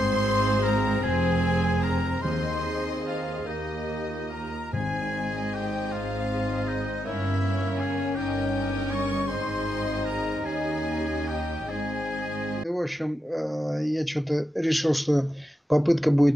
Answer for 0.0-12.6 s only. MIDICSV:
0, 0, Header, 1, 12, 480
1, 0, Start_track
1, 0, Key_signature, -4, "major"
1, 0, Tempo, 790514
1, 1360, Time_signature, 6, 3, 24, 8
1, 1360, Tempo, 824176
1, 3280, Tempo, 751880
1, 6160, Tempo, 805369
1, 6640, Tempo, 847458
1, 7652, End_track
2, 0, Start_track
2, 0, Title_t, "Flute"
2, 0, Program_c, 0, 73
2, 0, Note_on_c, 0, 84, 92
2, 390, Note_on_c, 0, 82, 82
2, 399, Note_off_c, 0, 84, 0
2, 632, Note_on_c, 0, 80, 83
2, 641, Note_off_c, 0, 82, 0
2, 1112, Note_on_c, 0, 82, 69
2, 1121, Note_off_c, 0, 80, 0
2, 1345, Note_on_c, 0, 84, 56
2, 1354, Note_off_c, 0, 82, 0
2, 1683, Note_off_c, 0, 84, 0
2, 1842, Note_on_c, 0, 77, 48
2, 2069, Note_off_c, 0, 77, 0
2, 2072, Note_on_c, 0, 75, 41
2, 2566, Note_on_c, 0, 82, 49
2, 2575, Note_off_c, 0, 75, 0
2, 2806, Note_on_c, 0, 80, 59
2, 2815, Note_off_c, 0, 82, 0
2, 3274, Note_on_c, 0, 79, 58
2, 3283, Note_off_c, 0, 80, 0
2, 3530, Note_on_c, 0, 77, 55
2, 3540, Note_off_c, 0, 79, 0
2, 4008, Note_on_c, 0, 75, 53
2, 4018, Note_off_c, 0, 77, 0
2, 4238, Note_off_c, 0, 75, 0
2, 4242, Note_on_c, 0, 76, 60
2, 4725, Note_on_c, 0, 80, 60
2, 4734, Note_off_c, 0, 76, 0
2, 4958, Note_on_c, 0, 79, 52
2, 4967, Note_off_c, 0, 80, 0
2, 5431, Note_on_c, 0, 85, 64
2, 5441, Note_off_c, 0, 79, 0
2, 5671, Note_on_c, 0, 84, 69
2, 5680, Note_off_c, 0, 85, 0
2, 6026, Note_off_c, 0, 84, 0
2, 6177, Note_on_c, 0, 82, 58
2, 6407, Note_on_c, 0, 80, 55
2, 6416, Note_off_c, 0, 82, 0
2, 6885, Note_on_c, 0, 79, 50
2, 6893, Note_off_c, 0, 80, 0
2, 7113, Note_on_c, 0, 80, 43
2, 7122, Note_off_c, 0, 79, 0
2, 7652, Note_off_c, 0, 80, 0
2, 7652, End_track
3, 0, Start_track
3, 0, Title_t, "Violin section"
3, 0, Program_c, 1, 48
3, 0, Note_on_c, 1, 84, 89
3, 394, Note_on_c, 1, 82, 73
3, 401, Note_off_c, 1, 84, 0
3, 634, Note_off_c, 1, 82, 0
3, 636, Note_on_c, 1, 80, 73
3, 1115, Note_off_c, 1, 80, 0
3, 1117, Note_on_c, 1, 82, 61
3, 1350, Note_on_c, 1, 84, 62
3, 1361, Note_off_c, 1, 82, 0
3, 1820, Note_off_c, 1, 84, 0
3, 1843, Note_on_c, 1, 77, 52
3, 2077, Note_off_c, 1, 77, 0
3, 2087, Note_on_c, 1, 75, 43
3, 2566, Note_on_c, 1, 82, 45
3, 2571, Note_off_c, 1, 75, 0
3, 2811, Note_off_c, 1, 82, 0
3, 2813, Note_on_c, 1, 80, 58
3, 3271, Note_off_c, 1, 80, 0
3, 3286, Note_on_c, 1, 79, 54
3, 3528, Note_off_c, 1, 79, 0
3, 3531, Note_on_c, 1, 77, 61
3, 4009, Note_off_c, 1, 77, 0
3, 4010, Note_on_c, 1, 75, 52
3, 4248, Note_off_c, 1, 75, 0
3, 4248, Note_on_c, 1, 76, 64
3, 4719, Note_on_c, 1, 80, 57
3, 4720, Note_off_c, 1, 76, 0
3, 4956, Note_off_c, 1, 80, 0
3, 4956, Note_on_c, 1, 79, 62
3, 5420, Note_off_c, 1, 79, 0
3, 5429, Note_on_c, 1, 85, 68
3, 5671, Note_off_c, 1, 85, 0
3, 5674, Note_on_c, 1, 84, 60
3, 6159, Note_on_c, 1, 82, 57
3, 6162, Note_off_c, 1, 84, 0
3, 6389, Note_off_c, 1, 82, 0
3, 6400, Note_on_c, 1, 80, 65
3, 6874, Note_off_c, 1, 80, 0
3, 6885, Note_on_c, 1, 79, 54
3, 7125, Note_off_c, 1, 79, 0
3, 7128, Note_on_c, 1, 80, 47
3, 7652, Note_off_c, 1, 80, 0
3, 7652, End_track
4, 0, Start_track
4, 0, Title_t, "Violin section"
4, 0, Program_c, 2, 48
4, 0, Note_on_c, 2, 72, 71
4, 613, Note_off_c, 2, 72, 0
4, 630, Note_on_c, 2, 72, 59
4, 1344, Note_off_c, 2, 72, 0
4, 1366, Note_on_c, 2, 75, 49
4, 2063, Note_off_c, 2, 75, 0
4, 2070, Note_on_c, 2, 75, 39
4, 2672, Note_off_c, 2, 75, 0
4, 3052, Note_on_c, 2, 75, 44
4, 3753, Note_off_c, 2, 75, 0
4, 3767, Note_on_c, 2, 75, 41
4, 4237, Note_off_c, 2, 75, 0
4, 4243, Note_on_c, 2, 73, 43
4, 4476, Note_off_c, 2, 73, 0
4, 4488, Note_on_c, 2, 73, 45
4, 4949, Note_off_c, 2, 73, 0
4, 4956, Note_on_c, 2, 75, 43
4, 5183, Note_off_c, 2, 75, 0
4, 5191, Note_on_c, 2, 75, 47
4, 5661, Note_off_c, 2, 75, 0
4, 5676, Note_on_c, 2, 75, 52
4, 6373, Note_off_c, 2, 75, 0
4, 6405, Note_on_c, 2, 75, 48
4, 7114, Note_off_c, 2, 75, 0
4, 7123, Note_on_c, 2, 75, 43
4, 7652, Note_off_c, 2, 75, 0
4, 7652, End_track
5, 0, Start_track
5, 0, Title_t, "Oboe"
5, 0, Program_c, 3, 68
5, 0, Note_on_c, 3, 72, 111
5, 380, Note_on_c, 3, 70, 91
5, 390, Note_off_c, 3, 72, 0
5, 625, Note_on_c, 3, 68, 92
5, 634, Note_off_c, 3, 70, 0
5, 1112, Note_on_c, 3, 70, 77
5, 1121, Note_off_c, 3, 68, 0
5, 1350, Note_off_c, 3, 70, 0
5, 1353, Note_on_c, 3, 72, 78
5, 1736, Note_off_c, 3, 72, 0
5, 1835, Note_on_c, 3, 65, 54
5, 2077, Note_on_c, 3, 63, 54
5, 2086, Note_off_c, 3, 65, 0
5, 2551, Note_off_c, 3, 63, 0
5, 2554, Note_on_c, 3, 70, 54
5, 2799, Note_off_c, 3, 70, 0
5, 2811, Note_on_c, 3, 68, 76
5, 3287, Note_on_c, 3, 67, 59
5, 3296, Note_off_c, 3, 68, 0
5, 3520, Note_on_c, 3, 65, 67
5, 3530, Note_off_c, 3, 67, 0
5, 4011, Note_on_c, 3, 63, 67
5, 4021, Note_off_c, 3, 65, 0
5, 4244, Note_off_c, 3, 63, 0
5, 4248, Note_on_c, 3, 64, 69
5, 4725, Note_on_c, 3, 68, 66
5, 4734, Note_off_c, 3, 64, 0
5, 4955, Note_on_c, 3, 67, 66
5, 4965, Note_off_c, 3, 68, 0
5, 5437, Note_on_c, 3, 73, 84
5, 5447, Note_off_c, 3, 67, 0
5, 5663, Note_off_c, 3, 73, 0
5, 5667, Note_on_c, 3, 72, 82
5, 6160, Note_on_c, 3, 70, 68
5, 6169, Note_off_c, 3, 72, 0
5, 6397, Note_on_c, 3, 68, 70
5, 6406, Note_off_c, 3, 70, 0
5, 6882, Note_on_c, 3, 67, 62
5, 6891, Note_off_c, 3, 68, 0
5, 7116, Note_on_c, 3, 68, 59
5, 7124, Note_off_c, 3, 67, 0
5, 7652, Note_off_c, 3, 68, 0
5, 7652, End_track
6, 0, Start_track
6, 0, Title_t, "Clarinet"
6, 0, Program_c, 4, 71
6, 0, Note_on_c, 4, 68, 63
6, 633, Note_off_c, 4, 68, 0
6, 637, Note_on_c, 4, 68, 65
6, 1174, Note_off_c, 4, 68, 0
6, 1367, Note_on_c, 4, 68, 47
6, 2076, Note_on_c, 4, 67, 37
6, 2085, Note_off_c, 4, 68, 0
6, 2434, Note_on_c, 4, 65, 37
6, 2443, Note_off_c, 4, 67, 0
6, 2807, Note_off_c, 4, 65, 0
6, 2811, Note_on_c, 4, 63, 52
6, 4221, Note_off_c, 4, 63, 0
6, 4260, Note_on_c, 4, 61, 46
6, 4949, Note_off_c, 4, 61, 0
6, 4960, Note_on_c, 4, 63, 49
6, 5490, Note_off_c, 4, 63, 0
6, 5679, Note_on_c, 4, 63, 50
6, 6374, Note_off_c, 4, 63, 0
6, 6407, Note_on_c, 4, 63, 53
6, 7115, Note_off_c, 4, 63, 0
6, 7131, Note_on_c, 4, 63, 36
6, 7596, Note_off_c, 4, 63, 0
6, 7608, Note_on_c, 4, 65, 52
6, 7652, Note_off_c, 4, 65, 0
6, 7652, End_track
7, 0, Start_track
7, 0, Title_t, "Viola section"
7, 0, Program_c, 5, 48
7, 0, Note_on_c, 5, 60, 79
7, 0, Note_on_c, 5, 68, 67
7, 610, Note_off_c, 5, 60, 0
7, 610, Note_off_c, 5, 68, 0
7, 632, Note_on_c, 5, 68, 63
7, 633, Note_on_c, 5, 60, 64
7, 1344, Note_off_c, 5, 68, 0
7, 1345, Note_off_c, 5, 60, 0
7, 1359, Note_on_c, 5, 60, 51
7, 1361, Note_on_c, 5, 68, 49
7, 2058, Note_off_c, 5, 60, 0
7, 2059, Note_off_c, 5, 68, 0
7, 2080, Note_on_c, 5, 67, 43
7, 2081, Note_on_c, 5, 58, 43
7, 2677, Note_off_c, 5, 58, 0
7, 2689, Note_off_c, 5, 67, 0
7, 3056, Note_on_c, 5, 60, 42
7, 3060, Note_on_c, 5, 68, 45
7, 3755, Note_off_c, 5, 60, 0
7, 3758, Note_off_c, 5, 68, 0
7, 3768, Note_on_c, 5, 60, 46
7, 3770, Note_on_c, 5, 68, 44
7, 4237, Note_off_c, 5, 60, 0
7, 4239, Note_off_c, 5, 68, 0
7, 4250, Note_on_c, 5, 70, 44
7, 4251, Note_on_c, 5, 61, 43
7, 4480, Note_off_c, 5, 61, 0
7, 4480, Note_off_c, 5, 70, 0
7, 4488, Note_on_c, 5, 61, 46
7, 4489, Note_on_c, 5, 70, 46
7, 4949, Note_off_c, 5, 61, 0
7, 4949, Note_off_c, 5, 70, 0
7, 4958, Note_on_c, 5, 70, 41
7, 4959, Note_on_c, 5, 61, 41
7, 5188, Note_off_c, 5, 70, 0
7, 5189, Note_off_c, 5, 61, 0
7, 5196, Note_on_c, 5, 70, 52
7, 5199, Note_on_c, 5, 61, 50
7, 5664, Note_off_c, 5, 70, 0
7, 5666, Note_off_c, 5, 61, 0
7, 5681, Note_on_c, 5, 68, 60
7, 5685, Note_on_c, 5, 60, 58
7, 6375, Note_off_c, 5, 68, 0
7, 6377, Note_off_c, 5, 60, 0
7, 6400, Note_on_c, 5, 67, 52
7, 6406, Note_on_c, 5, 61, 46
7, 7114, Note_off_c, 5, 61, 0
7, 7126, Note_off_c, 5, 67, 0
7, 7126, Note_on_c, 5, 60, 41
7, 7127, Note_on_c, 5, 68, 41
7, 7652, Note_off_c, 5, 60, 0
7, 7652, Note_off_c, 5, 68, 0
7, 7652, End_track
8, 0, Start_track
8, 0, Title_t, "Bassoon"
8, 0, Program_c, 6, 70
8, 0, Note_on_c, 6, 60, 82
8, 619, Note_off_c, 6, 60, 0
8, 628, Note_on_c, 6, 60, 67
8, 1170, Note_off_c, 6, 60, 0
8, 1353, Note_on_c, 6, 60, 58
8, 2072, Note_on_c, 6, 58, 46
8, 2081, Note_off_c, 6, 60, 0
8, 2609, Note_off_c, 6, 58, 0
8, 2810, Note_on_c, 6, 60, 58
8, 4220, Note_off_c, 6, 60, 0
8, 4245, Note_on_c, 6, 58, 55
8, 4941, Note_off_c, 6, 58, 0
8, 4957, Note_on_c, 6, 61, 57
8, 5658, Note_off_c, 6, 61, 0
8, 5674, Note_on_c, 6, 60, 58
8, 6397, Note_on_c, 6, 61, 48
8, 6406, Note_off_c, 6, 60, 0
8, 6951, Note_off_c, 6, 61, 0
8, 7125, Note_on_c, 6, 60, 50
8, 7652, Note_off_c, 6, 60, 0
8, 7652, End_track
9, 0, Start_track
9, 0, Title_t, "French horn section"
9, 0, Program_c, 7, 60
9, 0, Note_on_c, 7, 60, 95
9, 1353, Note_on_c, 7, 63, 63
9, 1361, Note_off_c, 7, 60, 0
9, 2414, Note_off_c, 7, 63, 0
9, 2813, Note_on_c, 7, 60, 58
9, 3501, Note_off_c, 7, 60, 0
9, 3520, Note_on_c, 7, 60, 52
9, 4229, Note_off_c, 7, 60, 0
9, 4248, Note_on_c, 7, 61, 62
9, 5673, Note_off_c, 7, 61, 0
9, 5675, Note_on_c, 7, 63, 77
9, 7124, Note_on_c, 7, 60, 52
9, 7125, Note_off_c, 7, 63, 0
9, 7652, Note_off_c, 7, 60, 0
9, 7652, End_track
10, 0, Start_track
10, 0, Title_t, "Timpani"
10, 0, Program_c, 8, 47
10, 1364, Note_on_c, 8, 51, 65
10, 2052, Note_off_c, 8, 51, 0
10, 2812, Note_on_c, 8, 44, 63
10, 3500, Note_off_c, 8, 44, 0
10, 7652, End_track
11, 0, Start_track
11, 0, Title_t, "Cello section"
11, 0, Program_c, 10, 48
11, 0, Note_on_c, 10, 44, 74
11, 609, Note_off_c, 10, 44, 0
11, 633, Note_on_c, 10, 41, 67
11, 1360, Note_off_c, 10, 41, 0
11, 1360, Note_on_c, 10, 39, 49
11, 2059, Note_off_c, 10, 39, 0
11, 2073, Note_on_c, 10, 39, 45
11, 2673, Note_off_c, 10, 39, 0
11, 2811, Note_on_c, 10, 44, 56
11, 3439, Note_off_c, 10, 44, 0
11, 3531, Note_on_c, 10, 44, 53
11, 4165, Note_off_c, 10, 44, 0
11, 4253, Note_on_c, 10, 43, 59
11, 4876, Note_off_c, 10, 43, 0
11, 4963, Note_on_c, 10, 43, 61
11, 5589, Note_off_c, 10, 43, 0
11, 5678, Note_on_c, 10, 44, 52
11, 6374, Note_off_c, 10, 44, 0
11, 6396, Note_on_c, 10, 39, 49
11, 7110, Note_off_c, 10, 39, 0
11, 7128, Note_on_c, 10, 44, 40
11, 7652, Note_off_c, 10, 44, 0
11, 7652, End_track
12, 0, Start_track
12, 0, Title_t, "Double bass section"
12, 0, Program_c, 11, 48
12, 0, Note_on_c, 11, 32, 73
12, 609, Note_off_c, 11, 32, 0
12, 636, Note_on_c, 11, 29, 74
12, 1357, Note_on_c, 11, 39, 48
12, 1361, Note_off_c, 11, 29, 0
12, 2057, Note_off_c, 11, 39, 0
12, 2074, Note_on_c, 11, 39, 46
12, 2674, Note_off_c, 11, 39, 0
12, 2812, Note_on_c, 11, 32, 59
12, 3439, Note_off_c, 11, 32, 0
12, 3525, Note_on_c, 11, 32, 57
12, 4161, Note_off_c, 11, 32, 0
12, 4249, Note_on_c, 11, 31, 63
12, 4874, Note_off_c, 11, 31, 0
12, 4956, Note_on_c, 11, 31, 63
12, 5586, Note_off_c, 11, 31, 0
12, 5674, Note_on_c, 11, 32, 59
12, 6372, Note_off_c, 11, 32, 0
12, 6400, Note_on_c, 11, 39, 55
12, 7111, Note_off_c, 11, 39, 0
12, 7125, Note_on_c, 11, 32, 45
12, 7652, Note_off_c, 11, 32, 0
12, 7652, End_track
0, 0, End_of_file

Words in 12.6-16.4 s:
в общем, э, я что-то решил, что попытка будет